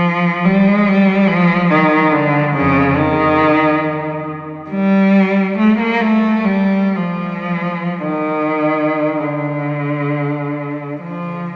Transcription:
cello
Already playing: F3
0.44 G3
0.67 G#3
0.88 G3
1.27 F3
1.70 D#3
2.10 D3
2.57 F2 C#3
2.96 D#3
4.70 G3
5.58 A3
5.79 A#3
6.01 A3
6.45 G3
6.97 F3
8.05 D#3
9.19 D3
11.01 F3

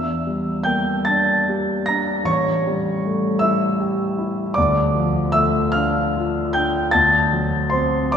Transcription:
grand piano
Already playing: E2 E5 E6
0.27 G3
0.63 A#3 G5 G6
1.05 D4 A5 A6
1.49 G4
1.86 D4 A#5 A#6
2.24 A1 C#5 C#6
2.67 G3
3.05 A3
3.39 E4 E5 E6
3.80 G4
4.19 E4
4.54 D2 D5 D6
4.95 F3
5.32 A3 E5 E6
5.72 D4 F5 F6
6.16 F4
6.53 D4 G5 G6
6.91 D2 A5 A6
7.33 F#3
7.70 C4 C5 C6
8.12 D6

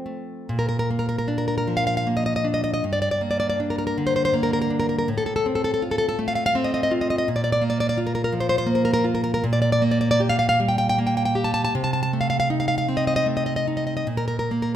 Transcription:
nylon-string guitar
Already playing: F3 C4
0.06 A3
0.49 A#2
0.59 A#4
0.69 A#4
0.79 A#4
0.90 A#3
0.99 A#4
1.09 A#4
1.18 A#4
1.28 D4
1.38 A#4
1.48 A#4
1.58 A#4
1.67 F3
1.77 F5
1.87 F5
1.97 F5
2.07 A#3
2.17 D#5
2.26 D#5
2.36 D#5
2.44 D4
2.54 D#5
2.64 D#5
2.74 D#5
2.84 G2
2.93 D5
3.02 D5
3.11 D5
3.21 A#3
3.31 D5
3.40 D5
3.50 D5
3.60 D4
3.70 A#4
3.78 A#4
3.87 A#4
3.98 D3
4.07 C5
4.16 C5
4.25 C5
4.34 A#3
4.43 A#4
4.53 A#4
4.62 A#4
4.70 D4
4.80 A#4
4.89 A#4
4.99 A#4
5.08 A2
5.18 A4
5.26 A4
5.36 A4
5.46 C4
5.55 A4
5.64 A4
5.74 A4
5.82 F4
5.91 A4
5.98 A4
6.09 A4
6.19 A3
6.28 F5
6.35 F5
6.46 F5
6.55 C4
6.64 D#5
6.74 D#5
6.83 D#5
6.91 F4
7.01 D#5
7.10 D#5
7.18 D#5
7.28 A#2
7.36 D5
7.44 D5
7.52 D5
7.61 A#3
7.70 D5
7.80 D5
7.89 D5
7.98 F4
8.07 A#4
8.15 A#4
8.24 A#4
8.32 F3
8.40 C5
8.49 C5
8.58 C5
8.66 A#3
8.75 A#4
8.85 A#4
8.94 A#4
9.04 F4
9.15 A#4
9.24 A#4
9.34 A#4
9.44 A#2
9.53 D5
9.62 D5
9.72 D5
9.82 A#3
9.91 D5
10.01 D5
10.11 D5
10.20 G4
10.29 F5
10.39 F5
10.49 F5
10.60 G3
10.69 G5
10.78 G5
10.89 G5
10.98 A#3
11.07 G5
11.17 G5
11.25 G5
11.35 G4
11.44 A5
11.54 A5
11.65 A5
11.75 C3
11.84 A5
11.93 A5
12.03 A5
12.13 A3
12.21 F5
12.30 F5
12.40 F5
12.50 D#4
12.60 F5
12.68 F5
12.78 F5
12.88 C4
12.97 D#5
13.07 D#5
13.16 D#5
13.26 A3
13.37 D#5
13.46 D#5
13.56 D#5
13.67 D#4
13.77 D#5
13.87 D#5
13.97 D#5
14.07 A#2
14.17 A#4
14.28 A#4
14.39 A#4
14.51 A#3
14.62 A#4

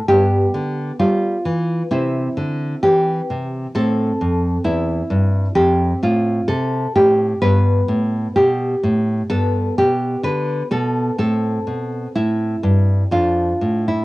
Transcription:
nylon-string guitar
0.08 G2 B3 G4
0.54 D3
0.99 G3 F4
1.45 E3
1.91 C3 C4 E4
2.37 D3
2.83 E3 G4
3.30 C3
3.75 A2 C4 A4
4.21 F2
4.64 E2 E4
5.10 G2
5.55 F2 C4 G4
6.03 A2 F4
6.48 C3 A4
6.96 A2 G4
7.42 G2 B3 B4
7.88 A2
8.36 B2 G4
8.83 A2
9.30 G2 B3 A4
9.78 B2 G4
10.23 D3 B4
10.71 B2 A4
11.18 A2 C4 A4
11.67 B2
12.15 A2 E4
12.63 G2
13.11 F2 D4 F4
13.61 A2
13.88 E4

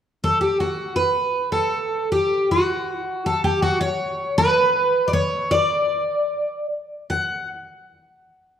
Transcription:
twelve-string acoustic guitar
0.24 A4
0.41 G4
0.60 F#4
0.96 B4
1.52 A4
2.12 G4
2.51 F#4
3.26 A4
3.44 G4
3.62 F#4
3.81 C#5
4.38 B4
5.08 D5
5.13 C#5
5.51 D5
7.10 F#5

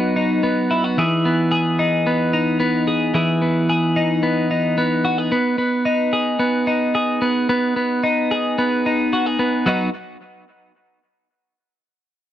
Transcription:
clean electric guitar
Already playing: F#3 B3 D#4 F#4
0.16 D#4
0.43 B3
0.71 E4
0.84 F#4
0.98 E3 G#4
1.25 B3
1.52 G#4
1.79 D#4
2.07 B3
2.33 D#4
2.60 B3
2.88 G#4
3.14 E3 G#4
3.42 B3
3.69 G#4
3.96 D#4
4.23 B3
4.51 D#4
4.78 B3
5.05 F#4
5.18 G#4
5.32 B3
5.58 B3
5.85 D#4
6.13 G#4
6.39 B3
6.67 D#4
6.95 G#4
7.22 B3
7.49 B3
7.76 B3
8.04 D#4
8.31 G#4
8.58 B3
8.86 D#4
9.13 F#4
9.26 G#4
9.39 B3
9.66 F#3 B3 D#4 F#4

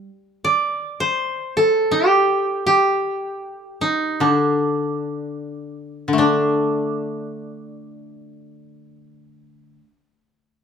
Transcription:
koto
0.45 D5
1.00 C5
1.57 A4
1.91 G4
2.66 G4
3.81 D#4
4.20 D3 D4
6.08 D3
6.13 A3
6.18 D4

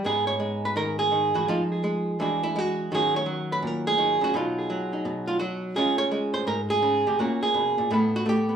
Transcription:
hollow-body jazz guitar
0.04 G#2 G#3 B3 G#4
0.27 C#5
0.40 G#3
0.65 B4
0.76 D#3 A#4
0.99 G#4
1.11 D#3
1.34 E3 F#4
1.48 F3 G#3 D#4 F4
1.72 G#4
1.84 G#3
2.20 E3 G#3 D4 F#4 G#4
2.43 E4
2.56 G#3 F#4
2.92 D#3 F#3 C#4 F#4 G#4
3.16 C#5
3.26 F#3
3.52 B4
3.62 A#2
3.67 A#4
3.87 G#4
3.98 D#3
4.21 C#3 F#4
4.34 B2 F#3 D#4 F4
4.58 G#4
4.70 F#3
4.93 D#4
5.05 B2
5.28 F4
5.40 F#3 F#4
5.76 C#3 G#3 C#4 F4 G#4
5.98 C#5
6.11 G#3
6.34 C5
6.47 G#2 A#4
6.70 G#4
6.82 C#3
7.07 C3 G4
7.19 A#2 A#3 C#4 F#4
7.43 G#4
7.54 B2
7.78 A#2
7.91 A2 A3 B3 E4 B4
8.16 F#4
8.26 A3 G4
8.49 B3

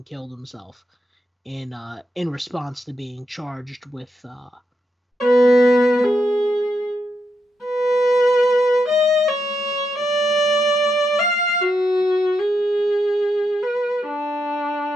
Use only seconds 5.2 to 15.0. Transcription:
viola
5.23 B3 B4
6.04 G#4
7.65 B4
8.88 D#5
9.28 C#5
10.01 D5
11.19 F5
11.61 F#4
12.39 G#4
13.63 B4
14.07 D4

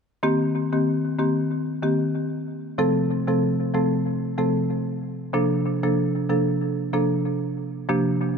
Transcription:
marimba
0.23 D#3 A#3 C4 G4
0.72 D#3 A#3 C4 G4
1.19 D#3 A#3 C4 G4
1.82 D#3 A#3 C4 G4
2.78 C3 F3 A3 C4 A4
3.28 C3 F3 A3 C4 A4
3.74 C3 F3 A3 C4 A4
4.38 C3 F3 A3 C4 A4
5.33 C3 F3 A#3 D4 A4
5.83 C3 F3 A#3 D4 A4
6.29 C3 F3 A#3 D4 A4
6.93 C3 F3 A#3 D4 A4
7.89 C3 F3 A#3 D4 G4

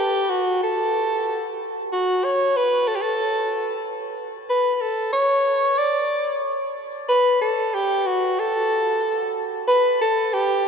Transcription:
soprano saxophone
Already playing: G4
0.30 F#4
0.63 A4
1.93 F#4
2.24 C#5
2.56 B4
2.88 A4
2.96 G4
3.02 A4
4.50 B4
4.75 B4
4.81 A4
5.13 C#5
5.78 D5
7.09 B4
7.41 A4
7.74 G4
8.06 F#4
8.40 A4
9.68 B4
10.01 A4
10.34 G4

